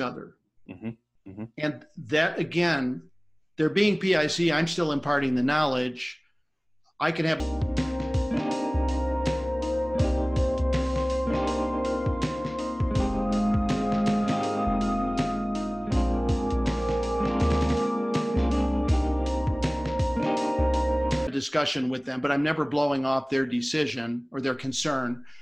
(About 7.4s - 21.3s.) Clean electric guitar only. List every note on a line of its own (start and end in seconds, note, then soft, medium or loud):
7.40 8.28 A#3 medium
7.40 8.30 D4 medium
7.40 8.31 D#4 medium
7.40 8.33 G4 medium
8.31 9.93 A#3 medium
8.31 9.95 D4 medium
8.37 9.96 D#4 medium
8.37 9.98 G4 medium
9.95 11.25 A#3 medium
9.95 11.26 D5 medium
10.01 11.28 D#4 medium
10.01 11.29 G4 medium
11.27 12.89 A#3 medium
11.27 12.91 D4 medium
11.33 12.93 D#4 medium
11.33 12.94 G4 loud
12.91 14.21 G#3 medium
12.91 14.22 C4 medium
12.97 14.24 D#4 medium
12.97 14.25 G4 medium
14.24 15.86 G#3 medium
14.24 15.87 C4 medium
14.29 15.89 D#4 medium
14.29 15.90 G4 loud
15.87 17.17 G#3 medium
15.87 17.18 C4 medium
15.93 17.20 D4 medium
15.93 17.21 F4 medium
17.20 18.29 G#3 medium
17.20 18.31 C4 medium
17.26 18.32 D4 medium
17.26 18.34 F4 medium
18.34 18.46 G#3 medium
18.34 18.47 C4 medium
18.34 18.48 D4 medium
18.38 18.49 F4 medium
18.49 18.84 G#3 medium
18.49 18.84 C4 medium
18.49 18.85 D4 medium
18.54 18.86 G#4 medium
18.84 20.14 A#3 medium
18.84 20.15 D4 medium
18.90 20.17 D#4 medium
18.90 20.18 G4 medium
20.16 21.27 A#3 medium
20.16 21.27 D4 medium
20.22 21.27 D#4 medium
20.22 21.27 G4 loud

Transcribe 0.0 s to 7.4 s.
other. Mm-hmm. Mm-hmm. And that again, they're being PIC. I'm still imparting the knowledge. I can have